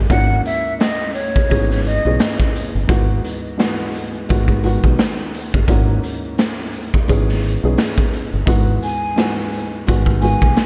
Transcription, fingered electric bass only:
0.10 G#1
1.51 G#1
2.05 B1
2.75 G1
2.89 G#1
4.30 G#1
4.84 B1
5.54 G1
5.68 G#1
7.10 G#1
7.63 B1
8.33 G1
8.47 G#1
9.89 G#1
10.42 B1

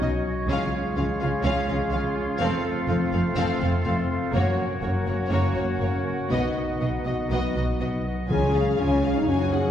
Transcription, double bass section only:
0.01 B1
0.49 C#2
0.97 C#2
1.21 C#2
1.44 C#2
1.69 C#2
1.93 C#2
2.41 F1
2.89 F1
3.12 F1
3.37 F1
3.62 F1
3.85 F1
4.34 F#1
4.82 F#1
5.07 F#1
5.31 F#1
5.55 F#1
5.81 F#1
6.31 B1
6.81 B1
7.06 B1
7.31 B1
7.57 B1
7.81 B1
8.30 C#2
8.80 C#2
9.28 F#1

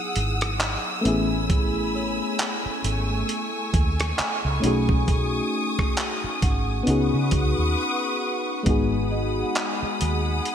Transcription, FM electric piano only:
Already playing: F#3 B3 D#4 E4 G#4
1.01 A3 B3 C#4
1.07 E4 G#4
4.60 A3 C#4 D#4
4.65 F#4 G#4
6.83 B3 C#4 D#4
6.89 F#4 G#4
8.63 G#3 B3 D#4
8.69 F#4 G#4

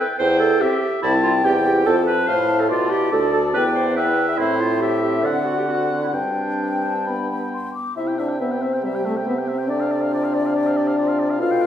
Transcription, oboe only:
Already playing: G5
0.18 G5
0.61 E5
1.03 A5
1.45 G5
2.28 F5
2.70 D5
3.12 D5
3.97 E5
4.39 C5
4.82 E5
5.25 F#5
6.13 G5
7.97 E5
8.07 G5
8.19 E5
8.29 G5
8.41 E5
8.51 G5
8.62 E5
8.74 G5
8.84 E5
8.95 G5
9.05 E5
9.17 G5
9.28 E5
9.39 G5
9.48 E5
9.58 G5
9.70 D5
9.80 F5
9.91 D5
10.01 F5
10.14 D5
10.24 F5
10.34 D5
10.46 F5
10.55 D5
10.67 F5
10.77 D5
10.87 F5
10.98 D5
11.08 F5
11.19 D5
11.30 F5
11.41 F5
11.51 G5
11.62 F5

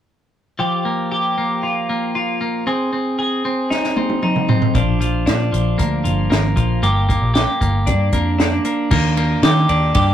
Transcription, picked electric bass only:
4.75 A#1
5.27 A#2
5.53 A#1
5.79 D2
6.05 G1
6.31 G#1
6.57 A#1
6.83 G1
7.22 A#1
7.61 G1
7.87 G2
8.13 F2
8.91 D#2
9.43 D#3
9.70 D#2
9.95 G2

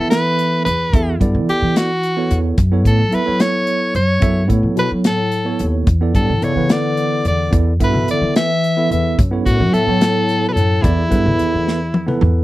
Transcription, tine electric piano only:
Already playing: B3
0.00 E4 A4 E5
0.93 B3 E4 A4 E5
1.20 B3 E4 A4 D5
2.17 B3 E4 A4 C#5
2.72 B3 E4 A4 C#5
3.11 B3 E4 A4 E5
3.25 B3 E4 A4 C#5
4.20 B3 E4 A4 E5
4.48 B3 E4 A4 C#5
5.45 B3 E4 A4 C#5
6.01 B3 E4 A4 D5
6.42 B3 E4 A4 D5
6.56 B3 E4 A4 B4
7.51 B3 E4 A4 D5
7.80 B3 E4 A4 E5
8.77 B3 E4 A4 E5
9.31 B3 E4 A4 C#5
9.72 B3 E4 A4 E5
9.87 B3 E4 A4 C#5
10.82 B3 E4 A4 D5
11.10 B3 E4 A4 B4
12.07 B3 E4 A4 B4

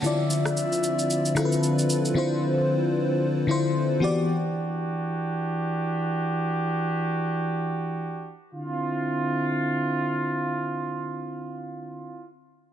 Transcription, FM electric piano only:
0.02 D3 C4 E4 F4 D5
1.35 D3 C4 E4 F4 A4
1.45 B4
2.14 D3 C4 E4 F4 C5
3.47 D3 C4 E4 F4
3.51 C5
4.00 E3 B3 F#4 G4 D5

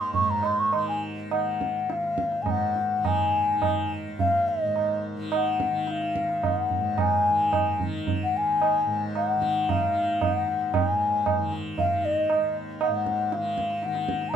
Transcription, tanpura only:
Already playing: D#2 G#2 D#3
0.17 G#2
0.73 D#3
1.30 D#3
1.86 D#2
2.42 G#2
2.98 D#3
3.53 D#3
4.07 D#2
4.62 G#2
5.16 D#3
5.70 D#3
6.23 D#2
6.77 G#2
7.29 D#3
7.81 D#3
8.33 D#2
8.85 G#2
9.36 D#3
9.87 D#3
10.37 D#2
10.89 G#2
11.39 D#3
11.88 D#3
12.37 D#2
12.88 G#2
13.36 D#3
13.85 D#3

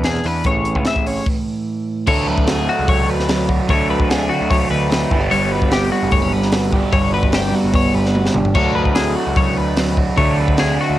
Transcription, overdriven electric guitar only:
2.07 D3 F#3 A3 D4
3.68 D3 F#3 A3 D4
5.12 G2 D3 G3 B3 D4
6.73 G2 D3 G3 B3 D4
8.55 D3 F#3 A3 D4
10.18 D3 F#3 A3 D4

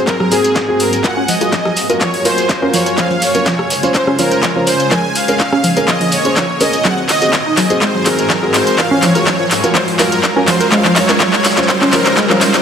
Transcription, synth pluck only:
0.07 F#3
0.20 F#3
0.56 F#3
1.17 C#4
1.28 F3
1.41 A#4
1.53 F3
1.65 F3
2.01 F3
2.62 C#4
2.73 F3
2.86 A#4
2.98 F3
3.10 F3
3.46 F3
4.07 C#4
4.19 F3
4.31 C5
4.43 F3
4.56 F3
4.91 F3
5.52 C#4
5.64 F3
5.77 A#4
5.88 F3
6.01 F3
6.36 F3
6.85 F#3
7.46 D#4
7.57 F#3
7.70 C5
7.82 G#3
7.94 F#3
8.30 F#3
8.91 C#4
9.03 F3
9.15 A#4
9.27 F#3
9.40 F3
9.75 F3
10.36 C#4
10.48 F3
10.60 A#4
10.72 G#3
10.85 F3
11.20 F3
11.81 C#4
11.93 F3
12.06 C5
12.17 G#3
12.30 F3

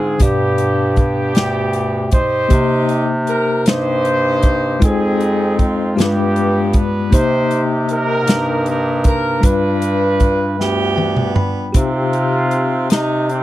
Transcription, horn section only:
Already playing: C4 F4 G#4
0.21 B3 D4 G4
0.99 B3 D4 G4
2.13 D#4 G4 C5
3.29 A#4
3.68 D#4 G4 C5
4.84 C4 D#4 G#4
5.61 F4
5.99 B3 D4 G4
6.76 B4
7.13 D#4 G4 C5
7.91 D#4 G4 A#4
8.69 A#4
9.08 A#4
9.45 D4 F4 B4
10.61 B3 D4 G4
11.76 C4 F4
12.91 D#4
13.28 C4 D#4 G4

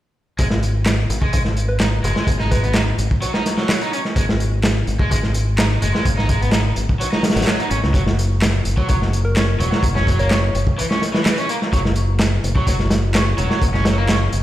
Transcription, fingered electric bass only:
0.39 G#1
1.09 G#1
1.34 G#1
2.04 F#1
2.27 G#1
2.98 G#1
4.16 G#1
4.87 G#1
5.11 G#1
5.82 F#1
6.05 G#1
6.77 G#1
7.36 G#1
7.71 G#1
7.83 C#2
7.94 F#1
8.66 F#1
8.90 F#1
9.60 E1
9.83 F#1
10.55 F#1
11.73 F#1
12.44 F#1
12.67 F#1
13.38 E1
13.62 F#1
14.32 F#1

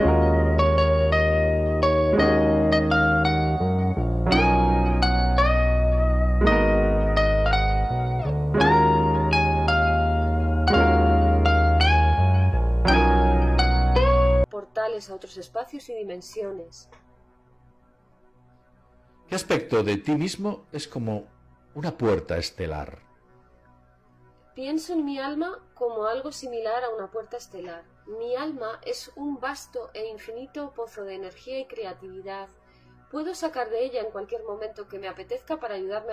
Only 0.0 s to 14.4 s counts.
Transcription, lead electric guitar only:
Already playing: D#5
0.59 C#5
0.78 C#5
1.12 D#5
1.83 C#5
2.19 D#5
2.72 D#5
2.91 F5
3.25 F#5
4.32 G#5
5.02 F#5
5.38 D#5
6.47 D#5
7.17 D#5
7.46 F5
7.53 F#5
8.61 A#5
9.33 G#5
9.68 F5
10.68 F#5
10.74 F5
11.46 F5
11.81 G#5
12.88 G#5
13.59 F#5
13.96 C#5

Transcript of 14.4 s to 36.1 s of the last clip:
portales a otros espacios y dimensiones. ¿Qué aspecto de ti mismo es como una puerta estelar? Pienso en mi alma como algo similar a una puerta estelar. Mi alma es un vasto e infinito pozo de energía y creatividad. Puedo sacar de ella en cualquier momento que me apetezca para ayudarme